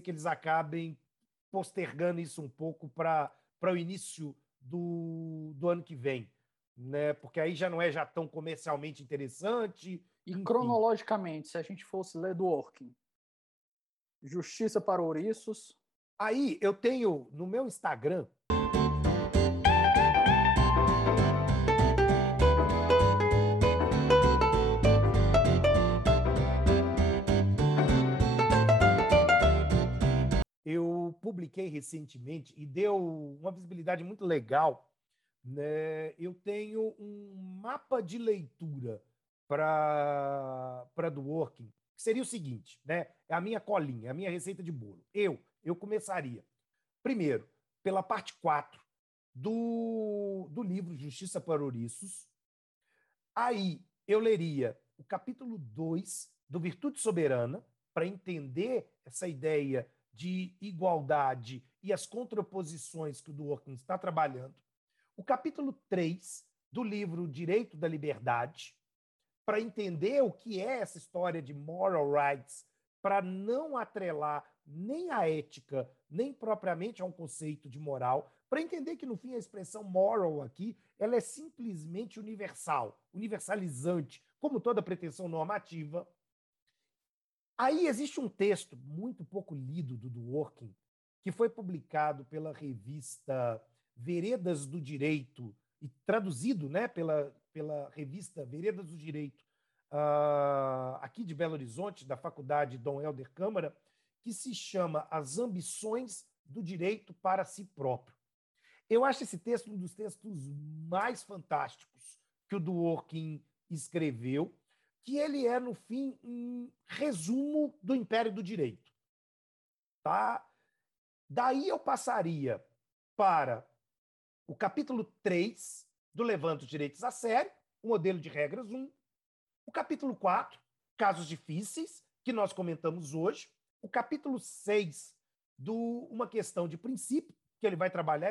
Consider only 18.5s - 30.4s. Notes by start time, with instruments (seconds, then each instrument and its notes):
Already playing: upright bass E2, steel-string acoustic guitar D3 A3 C4 F#4 A4, pedal steel guitar C6
18.63 muted upright bass stroke
18.73 upright bass D2, steel-string acoustic guitar D3 A3 C4 F#4 A4
19.04 upright bass G2, steel-string acoustic guitar D3 F3 B3 D4 G4, honky-tonk piano G3 B3 D4 F4 G4
19.23 muted upright bass stroke
19.33 upright bass F2, steel-string acoustic guitar D3 F3 B3 D4 G4
19.65 upright bass E2, steel-string acoustic guitar D3 F3 B3 D4 G4, pedal steel guitar A5
19.84 pedal steel guitar G5
19.95 upright bass D2, steel-string acoustic guitar D3 F3 B3 D4 G4, pedal steel guitar A5
20.14 honky-tonk piano G3 B3 C4 E4 G4, pedal steel guitar G5, muted upright bass stroke
20.26 upright bass C2, steel-string acoustic guitar C3 G3 B3 E4 G4, pedal steel guitar A5
20.45 pedal steel guitar A5
20.56 upright bass B1, steel-string acoustic guitar C3 G3 B3 E4 G4, pedal steel guitar C6
20.76 honky-tonk piano G3 B3 C4 E4 G4
20.87 upright bass A1, steel-string acoustic guitar C3 G3 B3 E4 G4
21.06 honky-tonk piano G3 B3 C4 E4 A4
21.17 upright bass G1, steel-string acoustic guitar C3 G3 B3 E4 G4
21.48 upright bass C2, steel-string acoustic guitar C3 G3 B3 E4 G4
21.68 hollow-body jazz guitar A4
21.78 upright bass B1, steel-string acoustic guitar C3 G3 B3 E4 G4
21.98 hollow-body jazz guitar G4
22.08 upright bass C2, steel-string acoustic guitar C3 G3 B3 E4 G4
22.39 upright bass D2, steel-string acoustic guitar C3 G3 B3 E4 G4, hollow-body jazz guitar B4
22.57 honky-tonk piano G#3 B3 D4 E4 G#4
22.69 upright bass E2, steel-string acoustic guitar E3 B3 D4 G#4
22.90 hollow-body jazz guitar B4
22.99 upright bass G2, steel-string acoustic guitar E3 B3 D4 G#4
23.20 hollow-body jazz guitar G#4
23.31 upright bass G#2, steel-string acoustic guitar E3 B3 D4 G#4
23.61 upright bass E2, steel-string acoustic guitar E3 B3 D4 G#4, hollow-body jazz guitar B4
23.79 honky-tonk piano A3 C4 D4 F#4 A4
23.91 upright bass D2, steel-string acoustic guitar D3 A3 C4 F#4 A4
24.10 hollow-body jazz guitar B4
24.22 upright bass C2, steel-string acoustic guitar D3 A3 C4 F#4 A4
24.41 hollow-body jazz guitar A4
24.52 upright bass A1, steel-string acoustic guitar D3 A3 C4 F#4 A4
24.83 upright bass G#1, steel-string acoustic guitar D3 A3 C4 F#4 A4, hollow-body jazz guitar D5
25.02 honky-tonk piano G3 B3 D4 F4 G4
25.14 upright bass G1, steel-string acoustic guitar D3 F3 B3 D4 G4
25.34 hollow-body jazz guitar E5
25.44 upright bass F1, steel-string acoustic guitar D3 F3 B3 D4 G4
25.64 hollow-body jazz guitar D5
25.74 upright bass A1, steel-string acoustic guitar D3 F3 B3 D4 G4
26.05 upright bass B1, steel-string acoustic guitar D3 F3 B3 D4 G4, hollow-body jazz guitar E5
26.25 honky-tonk piano G3 B3 C4 E4 G4
26.36 upright bass C2, steel-string acoustic guitar C3 G3 B3 E4 G4
26.66 upright bass F2, steel-string acoustic guitar C3 G3 B3 E4 G4, honky-tonk piano G3 B3 C4 E4 G4
26.97 upright bass E2, steel-string acoustic guitar C3 G3 B3 E4 G4
27.16 muted upright bass stroke
27.27 upright bass G2, steel-string acoustic guitar C3 G3 B3 E4 G4
27.58 steel-string acoustic guitar D3 A3 C4 F#4 A4, upright bass D3
27.77 honky-tonk piano F#3 A3 C4 D4 F#4
27.88 upright bass C3, steel-string acoustic guitar D3 A3 C4 F#4 A4
28.20 upright bass B2, steel-string acoustic guitar D3 A3 C4 F#4 A4
28.39 hollow-body jazz guitar A4
28.50 upright bass A2, steel-string acoustic guitar D3 A3 C4 F#4 A4, hollow-body jazz guitar C5
28.69 hollow-body jazz guitar E5
28.80 upright bass G2, steel-string acoustic guitar D3 F3 B3 D4 G4, honky-tonk piano G3 B3 D4 F4 G4, hollow-body jazz guitar F5
28.98 hollow-body jazz guitar A4, muted upright bass stroke
29.10 upright bass E2, steel-string acoustic guitar D3 F3 B3 D4 G4, hollow-body jazz guitar D5
29.29 hollow-body jazz guitar F5
29.40 upright bass D2, steel-string acoustic guitar D3 F3 B3 D4 G4, hollow-body jazz guitar E5
29.70 upright bass B1, steel-string acoustic guitar D3 F3 B3 D4 G4
30.01 upright bass C2, steel-string acoustic guitar C3 G3 B3 E4 G4
30.31 upright bass A1, steel-string acoustic guitar C3 G3 B3 E4 G4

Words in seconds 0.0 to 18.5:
que eles acabem postergando isso um pouco para o início do, do ano que vem né? Porque aí já não é já tão comercialmente interessante. E enfim. cronologicamente, se a gente fosse ler do Orkin, Justiça para Ouriços. Aí eu tenho no meu Instagram,